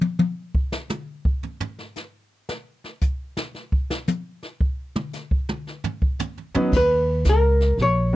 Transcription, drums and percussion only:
0.01 high tom
0.19 high tom
0.55 kick
0.72 snare
0.89 hi-hat pedal, mid tom
1.25 kick
1.43 floor tom
1.60 floor tom
1.79 snare
1.96 snare, hi-hat pedal
2.49 snare
2.84 snare
3.01 kick, hi-hat pedal
3.37 snare
3.55 snare
3.72 kick
3.90 snare
4.07 hi-hat pedal, high tom
4.43 snare
4.61 kick
4.96 mid tom
5.13 snare, hi-hat pedal
5.31 kick
5.49 mid tom
5.67 snare
5.84 floor tom
6.02 kick
6.19 floor tom, hi-hat pedal
6.37 floor tom
6.55 floor tom
6.72 brush sweep, kick, snare, crash
7.24 kick, snare, hi-hat pedal
7.60 snare
7.78 brush sweep, kick, snare

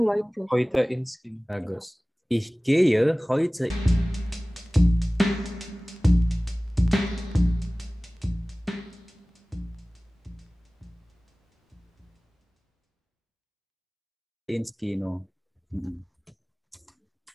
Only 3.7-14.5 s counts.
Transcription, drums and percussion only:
3.70 closed hi-hat
3.86 kick, closed hi-hat
4.14 closed hi-hat
4.32 closed hi-hat
4.56 closed hi-hat
4.74 kick, closed hi-hat
5.02 closed hi-hat
5.20 snare, closed hi-hat
5.46 closed hi-hat
5.61 closed hi-hat
5.88 closed hi-hat
6.04 kick, closed hi-hat
6.31 closed hi-hat
6.47 closed hi-hat
6.77 kick, closed hi-hat
6.91 snare, closed hi-hat
7.18 closed hi-hat
7.35 kick, closed hi-hat
7.62 closed hi-hat
7.80 closed hi-hat
8.04 closed hi-hat
8.22 kick, closed hi-hat
8.49 closed hi-hat
8.67 snare, closed hi-hat
8.93 closed hi-hat
9.08 closed hi-hat
9.35 closed hi-hat
9.52 kick, closed hi-hat
9.79 closed hi-hat
9.95 closed hi-hat
10.25 kick, closed hi-hat
10.39 closed hi-hat
10.65 closed hi-hat
10.81 kick, closed hi-hat
11.10 closed hi-hat
11.28 closed hi-hat
11.52 closed hi-hat
11.70 kick, closed hi-hat
11.97 kick, closed hi-hat
12.15 closed hi-hat
12.41 closed hi-hat
12.56 closed hi-hat
12.83 closed hi-hat

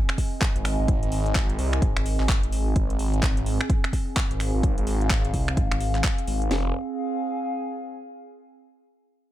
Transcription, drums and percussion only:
0.09 finger snap, closed hi-hat
0.18 kick, open hi-hat
0.41 kick, clap, closed hi-hat
0.56 closed hi-hat
0.65 finger snap, open hi-hat
0.88 kick, closed hi-hat
1.03 closed hi-hat
1.12 open hi-hat
1.26 closed hi-hat
1.35 kick, clap, closed hi-hat
1.50 closed hi-hat
1.59 open hi-hat
1.73 finger snap, closed hi-hat
1.82 kick, closed hi-hat
1.97 finger snap, closed hi-hat
2.06 open hi-hat
2.20 clap
2.29 kick, clap, closed hi-hat
2.43 closed hi-hat
2.52 open hi-hat
2.76 kick, closed hi-hat
2.90 closed hi-hat
2.99 open hi-hat
3.14 closed hi-hat
3.23 kick, clap, closed hi-hat
3.37 closed hi-hat
3.46 open hi-hat
3.61 finger snap, closed hi-hat
3.70 kick, closed hi-hat
3.84 finger snap, closed hi-hat
3.93 kick, open hi-hat
4.16 kick, clap, closed hi-hat
4.31 closed hi-hat
4.40 finger snap, open hi-hat
4.63 kick, closed hi-hat
4.78 closed hi-hat
4.87 open hi-hat
5.01 closed hi-hat
5.10 kick, clap, closed hi-hat
5.25 closed hi-hat
5.34 kick, open hi-hat
5.48 finger snap, closed hi-hat
5.57 kick, closed hi-hat
5.72 finger snap, closed hi-hat
5.80 open hi-hat
5.95 clap, closed hi-hat
6.04 kick, clap, closed hi-hat
6.18 closed hi-hat
6.27 open hi-hat
6.42 closed hi-hat
6.51 snare

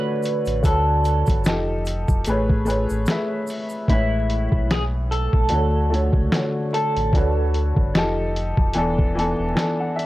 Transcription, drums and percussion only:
0.23 closed hi-hat, shaker
0.46 closed hi-hat, shaker
0.64 kick, closed hi-hat, shaker
1.04 closed hi-hat, shaker
1.26 kick, closed hi-hat, shaker
1.44 snare, closed hi-hat, shaker
1.85 closed hi-hat, shaker
2.08 kick, shaker
2.25 closed hi-hat, shaker
2.49 kick
2.66 shaker
2.70 closed hi-hat
2.89 shaker
3.06 snare, closed hi-hat, shaker
3.47 open hi-hat, shaker
3.69 shaker
3.88 kick, closed hi-hat
4.30 closed hi-hat
4.52 kick
4.71 snare, closed hi-hat
5.12 closed hi-hat
5.33 kick
5.49 closed hi-hat
5.94 closed hi-hat
6.13 kick
6.32 snare, closed hi-hat
6.74 closed hi-hat
6.96 closed hi-hat
7.13 kick, closed hi-hat
7.54 closed hi-hat
7.76 kick
7.95 snare, closed hi-hat
8.36 closed hi-hat
8.57 kick
8.73 closed hi-hat
8.98 kick
9.19 closed hi-hat
9.57 snare, closed hi-hat
9.99 closed hi-hat

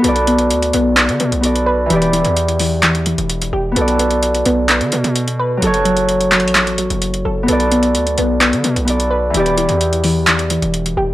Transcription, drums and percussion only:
0.04 closed hi-hat
0.16 closed hi-hat
0.27 closed hi-hat
0.39 closed hi-hat
0.51 closed hi-hat
0.62 closed hi-hat
0.73 closed hi-hat
0.97 clap, closed hi-hat
1.09 closed hi-hat
1.20 closed hi-hat
1.32 closed hi-hat
1.43 closed hi-hat
1.56 closed hi-hat
1.90 closed hi-hat
2.02 closed hi-hat
2.13 closed hi-hat
2.25 closed hi-hat
2.37 closed hi-hat
2.48 closed hi-hat
2.59 open hi-hat
2.83 clap, closed hi-hat
2.95 closed hi-hat
3.06 closed hi-hat
3.18 closed hi-hat
3.30 closed hi-hat
3.42 closed hi-hat
3.76 closed hi-hat
3.88 closed hi-hat
3.99 closed hi-hat
4.11 closed hi-hat
4.23 closed hi-hat
4.35 closed hi-hat
4.46 closed hi-hat
4.69 clap, closed hi-hat
4.81 closed hi-hat
4.92 closed hi-hat
5.04 closed hi-hat
5.16 closed hi-hat
5.28 closed hi-hat
5.62 closed hi-hat
5.74 closed hi-hat
5.85 closed hi-hat
5.97 closed hi-hat
6.09 closed hi-hat
6.21 closed hi-hat
6.32 clap, closed hi-hat, open hi-hat
6.40 closed hi-hat
6.48 closed hi-hat
6.55 clap, closed hi-hat
6.67 closed hi-hat
6.78 closed hi-hat
6.90 closed hi-hat
7.02 closed hi-hat
7.14 closed hi-hat
7.48 closed hi-hat
7.60 closed hi-hat
7.72 closed hi-hat
7.83 closed hi-hat
7.95 closed hi-hat
8.07 closed hi-hat
8.18 closed hi-hat
8.41 clap, closed hi-hat
8.53 closed hi-hat
8.64 closed hi-hat
8.76 closed hi-hat
8.88 closed hi-hat
9.00 closed hi-hat
9.34 closed hi-hat
9.46 closed hi-hat
9.58 closed hi-hat
9.69 closed hi-hat
9.81 closed hi-hat
9.93 closed hi-hat
10.04 open hi-hat
10.27 clap, closed hi-hat
10.39 closed hi-hat
10.50 closed hi-hat
10.62 closed hi-hat
10.74 closed hi-hat
10.86 closed hi-hat

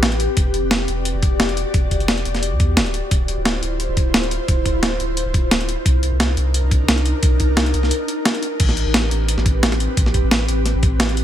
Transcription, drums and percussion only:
0.03 snare, closed hi-hat
0.12 closed hi-hat
0.20 closed hi-hat
0.37 kick, closed hi-hat
0.54 closed hi-hat
0.71 snare, closed hi-hat
0.88 closed hi-hat
1.05 closed hi-hat
1.22 kick, closed hi-hat
1.40 snare, closed hi-hat
1.49 closed hi-hat
1.57 closed hi-hat
1.74 kick, closed hi-hat
1.91 kick, closed hi-hat
2.00 closed hi-hat
2.08 snare, closed hi-hat
2.17 closed hi-hat
2.25 closed hi-hat
2.35 snare, closed hi-hat
2.43 closed hi-hat
2.60 kick, closed hi-hat
2.77 snare, closed hi-hat
2.86 closed hi-hat
2.94 closed hi-hat
3.11 kick, closed hi-hat
3.28 closed hi-hat
3.45 snare, closed hi-hat
3.63 closed hi-hat
3.80 closed hi-hat
3.97 kick, closed hi-hat
4.14 snare, closed hi-hat
4.23 closed hi-hat
4.31 closed hi-hat
4.48 kick, closed hi-hat
4.66 kick, closed hi-hat
4.83 snare, closed hi-hat
5.00 closed hi-hat
5.17 closed hi-hat
5.34 kick, closed hi-hat
5.51 snare, closed hi-hat
5.61 closed hi-hat
5.69 closed hi-hat
5.86 kick, closed hi-hat
6.03 closed hi-hat
6.20 snare, closed hi-hat
6.37 closed hi-hat
6.54 closed hi-hat
6.71 kick, closed hi-hat
6.88 snare, closed hi-hat
6.98 closed hi-hat
7.06 closed hi-hat
7.23 kick, closed hi-hat
7.40 kick, closed hi-hat
7.57 snare, closed hi-hat
7.66 closed hi-hat
7.74 closed hi-hat
7.83 snare
7.91 closed hi-hat
8.08 closed hi-hat
8.25 snare, closed hi-hat
8.35 closed hi-hat
8.43 closed hi-hat
8.60 kick, closed hi-hat, crash
8.69 snare
8.77 closed hi-hat
8.94 snare, closed hi-hat
9.11 closed hi-hat
9.29 closed hi-hat
9.38 snare
9.46 kick, closed hi-hat
9.63 snare, closed hi-hat
9.72 snare, closed hi-hat
9.80 closed hi-hat
9.97 kick, closed hi-hat
10.06 snare
10.14 kick, closed hi-hat
10.31 snare, closed hi-hat
10.48 closed hi-hat
10.66 snare, closed hi-hat
10.83 kick, closed hi-hat
11.00 snare, closed hi-hat
11.09 closed hi-hat
11.17 closed hi-hat

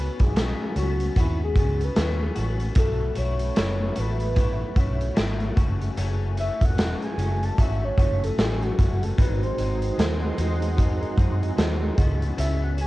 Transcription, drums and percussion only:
0.19 kick, closed hi-hat
0.36 snare, closed hi-hat
0.76 closed hi-hat
1.00 closed hi-hat
1.16 kick, closed hi-hat
1.56 kick, closed hi-hat
1.81 closed hi-hat
1.96 snare, closed hi-hat
2.36 closed hi-hat
2.60 closed hi-hat
2.75 kick, closed hi-hat
3.15 closed hi-hat
3.39 closed hi-hat
3.56 snare, closed hi-hat
3.96 closed hi-hat
4.20 closed hi-hat
4.36 kick, closed hi-hat
4.76 kick, closed hi-hat
5.01 closed hi-hat
5.16 snare, closed hi-hat
5.40 closed hi-hat
5.57 kick, closed hi-hat
5.81 closed hi-hat
5.97 closed hi-hat
6.37 closed hi-hat
6.61 kick, closed hi-hat
6.78 snare, closed hi-hat
7.02 closed hi-hat
7.19 closed hi-hat
7.43 closed hi-hat
7.58 kick, closed hi-hat
7.98 kick, closed hi-hat
8.24 closed hi-hat
8.38 snare, closed hi-hat
8.62 closed hi-hat
8.79 kick, closed hi-hat
9.03 closed hi-hat
9.18 kick, closed hi-hat
9.43 closed hi-hat
9.58 closed hi-hat
9.82 closed hi-hat
9.99 snare, closed hi-hat
10.38 closed hi-hat
10.62 closed hi-hat
10.78 kick, closed hi-hat
11.02 closed hi-hat
11.18 kick, closed hi-hat
11.43 closed hi-hat
11.58 snare, closed hi-hat
11.98 kick, closed hi-hat
12.22 closed hi-hat
12.38 closed hi-hat
12.78 closed hi-hat

